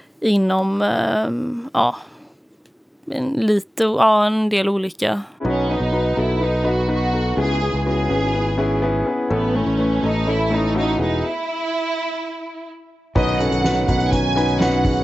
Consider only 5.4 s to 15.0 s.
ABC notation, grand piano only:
X:1
M:4/4
L:1/8
Q:1/4=124
K:Bmix
V:1 name="Grand piano"
[B,DFB] [B,DFB] [B,DFB] [B,DFA] [B,DFB] [B,DFB] [B,DFB] [B,DFA] | [B,CEG] [B,CEG] [B,CEF] [B,CEB] [B,CEG] [B,CEGe] [B,CEGf] [B,CEBg] | [A,CEA] [A,CEA] [A,CEB] [A,CEA] [A,CEA] [A,CEA] [A,CEF] [B,EFG] | z8 |
[CDFB] [CDFA] [CDFB] [CDFB] [CDFB] [CDFB] [CDFB] [CDFG] |]
V:2 name="Grand piano" clef=bass
B,,3 z4 z | C,3 z4 z | A,,3 z4 z | z8 |
B,,3 z4 z |]